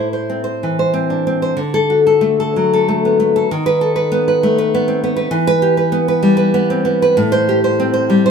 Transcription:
Already playing: A2 E4
0.13 C5
0.30 C4
0.44 C5
0.63 E3
0.79 C5
0.94 C4
1.10 D4
1.27 C4
1.42 C5
1.57 D3
1.74 A4
1.90 F#4
2.07 A4
2.21 A3
2.40 A4
2.56 F#3
2.73 A4
2.88 A3
3.05 B3
3.20 A3
3.36 A4
3.51 D#3
3.66 B4
3.81 A4
3.96 B4
4.12 B3
4.28 B4
4.43 A3
4.58 B4
4.74 B3
4.88 C4
5.04 B3
5.16 B4
5.31 E3
5.47 B4
5.62 G4
5.77 B4
5.92 B3
6.08 B4
6.23 G3
6.37 B4
6.54 B3
6.70 C4
6.85 B3
7.02 B4
7.17 A2
7.32 C5
7.49 G4
7.64 C5
7.80 C4
7.94 C5
8.10 G3
8.26 C5

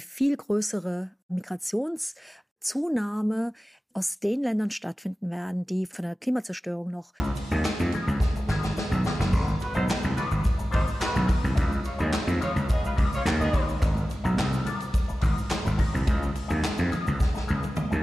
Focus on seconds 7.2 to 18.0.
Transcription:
Already playing: C#2
7.20 muted clean electric guitar stroke, muted conga, high conga, shaker
7.35 muted clean electric guitar stroke, open hi-hat, ride, shaker
7.51 D#2 B3 F4 G#4 D#5, shaker
7.64 snare, clap, hi-hat pedal, ride, high conga, shaker
7.79 F2, muted clean electric guitar stroke, muted conga, shaker
7.92 B3 F4 G#4 D#5, ride, high conga, low conga, shaker
8.07 C#2, muted clean electric guitar stroke, shaker
8.20 muted clean electric guitar stroke, kick, snare, shaker
8.35 muted slap bass stroke, muted clean electric guitar stroke, muted conga, shaker
8.48 G#1 B3 F4 G#4 D#5, snare, shaker
8.63 muted clean electric guitar stroke, snare, high conga, shaker
8.77 muted slap bass stroke, muted clean electric guitar stroke, snare, muted conga, shaker
8.91 B1, muted clean electric guitar stroke, muted conga, high conga, low conga, shaker
9.04 B3 F4 G#4 D#5, snare, high conga, low conga, shaker
9.20 F#1, muted clean electric guitar stroke, snare, shaker
9.33 G#1 C4 F#4 A#4 D#5, kick, splash, shaker
9.47 muted clean electric guitar stroke, muted conga, high conga, shaker
9.60 F#4 B4, muted clean electric guitar stroke, ride, shaker
9.74 B1 F#3 C4 D#4 F#4 A#4 C5 D#5, shaker
9.88 snare, clap, ride, muted conga, high conga, shaker
10.03 C2, muted clean electric guitar stroke, muted conga, shaker
10.16 C4 F#4 A#4 B4 D#5, ride, high conga, low conga, shaker
10.31 G#1, muted clean electric guitar stroke, shaker
10.44 muted clean electric guitar stroke, kick, ride, muted conga, shaker
10.58 muted clean electric guitar stroke, muted slap bass stroke, muted conga, shaker
10.71 G#1 F#3 C4 D#4 F#4 A#4 C5 D#5, kick, open hi-hat, ride, shaker
10.86 muted clean electric guitar stroke, high conga, shaker
11.00 F#4 B4, muted clean electric guitar stroke, muted slap bass stroke, snare, clap, hi-hat pedal, ride, muted conga, shaker
11.14 B1, muted clean electric guitar stroke, muted conga, high conga, low conga, shaker
11.26 C4 F#4 A#4 D#5, kick, open hi-hat, ride, high conga, low conga, shaker
11.42 C2, muted clean electric guitar stroke, shaker
11.55 C#2 C#4 F4 B4 D#5, kick, hi-hat pedal, ride, shaker
11.59 muted conga
11.70 muted clean electric guitar stroke, high conga, shaker
11.84 G#3 F4 C#5, muted clean electric guitar stroke, ride, shaker
11.98 D#2 B3 C#4 F4 G#4 B4 D#5, shaker
12.13 snare, clap, ride, high conga, shaker
12.27 F2, muted clean electric guitar stroke, muted conga, shaker
12.40 G#3 C#4 F4 B4 C#5 D#5, ride, high conga, low conga, shaker
12.56 C#2, muted clean electric guitar stroke, ride, shaker
12.69 B3 G#4 D#5, muted clean electric guitar stroke, kick, ride, muted conga, shaker
12.83 G#3 F4 B4, muted clean electric guitar stroke, muted slap bass stroke, muted conga, shaker
12.96 C#2 C#4 F4 B4 D#5, kick, open hi-hat, ride, shaker
13.11 G#3 F4 C#5, muted clean electric guitar stroke, high conga, shaker
13.25 D#2, muted clean electric guitar stroke, snare, clap, hi-hat pedal, ride, muted conga, shaker
13.40 B3 G#4 D#5, muted clean electric guitar stroke, high conga, low conga, shaker
13.53 C#4 F4 B4 D#5, kick, open hi-hat, ride, high conga, low conga, shaker
13.68 muted clean electric guitar stroke, shaker
13.81 G#1 C4 F#4 A#4 D#5, kick, hi-hat pedal, ride, shaker
13.95 muted clean electric guitar stroke, muted conga, high conga, shaker
14.09 muted clean electric guitar stroke, ride, shaker
14.24 B1 C4 F#4 A#4 D#5, shaker
14.37 C2, snare, clap, ride, muted conga, high conga, shaker
14.52 muted clean electric guitar stroke, muted conga, shaker
14.65 C4 F#4 A#4 D#5, ride, high conga, low conga, shaker
14.80 muted clean electric guitar stroke, ride, shaker
14.93 muted clean electric guitar stroke, kick, ride, muted conga, shaker
15.08 muted clean electric guitar stroke, muted slap bass stroke, muted conga, shaker
15.21 G#1 C4 F#4 A#4 D#5, kick, open hi-hat, ride, shaker
15.36 muted clean electric guitar stroke, high conga, shaker
15.49 muted clean electric guitar stroke, muted slap bass stroke, snare, clap, hi-hat pedal, ride, shaker
15.65 G#1, muted clean electric guitar stroke, muted conga, high conga, low conga, shaker
15.78 C4 F#4 A#4 D#5, kick, open hi-hat, ride, high conga, low conga, shaker
15.94 C2, muted clean electric guitar stroke, shaker
16.07 C#2 B3 F4 G#4 D#5, kick, hi-hat pedal, ride, muted conga, shaker
16.20 muted clean electric guitar stroke, high conga, shaker
16.35 muted clean electric guitar stroke, open hi-hat, ride, shaker
16.48 D#2 B3 F4 G#4 D#5, shaker
16.63 snare, clap, hi-hat pedal, ride, muted conga, high conga, shaker
16.78 F2, muted clean electric guitar stroke, shaker
16.90 B3 F4 G#4 D#5, ride, high conga, low conga, shaker
17.06 C#2, muted clean electric guitar stroke, shaker
17.19 muted clean electric guitar stroke, kick, snare, muted conga, shaker
17.34 muted clean electric guitar stroke, muted slap bass stroke, snare, muted conga, shaker
17.47 C#2 B3 F4 G#4 D#5, shaker
17.62 muted clean electric guitar stroke, high tom, high conga, shaker
17.76 muted clean electric guitar stroke, muted slap bass stroke, mid tom, muted conga, shaker
17.90 D#2, muted clean electric guitar stroke, muted conga, high conga, low conga, shaker

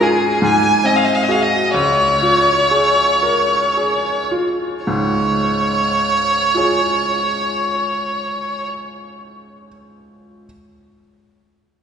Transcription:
Already playing: G#2 C#4
0.01 F4 G#4
0.42 G#2 G#5
0.84 C4 D#5
0.96 F5
1.04 D#5
1.15 F5
1.23 D#5
1.29 F#4 G#4 F5
1.42 D#5
1.74 C#2 C#5
2.22 F4
2.71 G#4
3.23 A#4
3.77 G#4
4.31 F4
4.85 C#2 G#2 C#5
6.55 F4 G#4 C#5

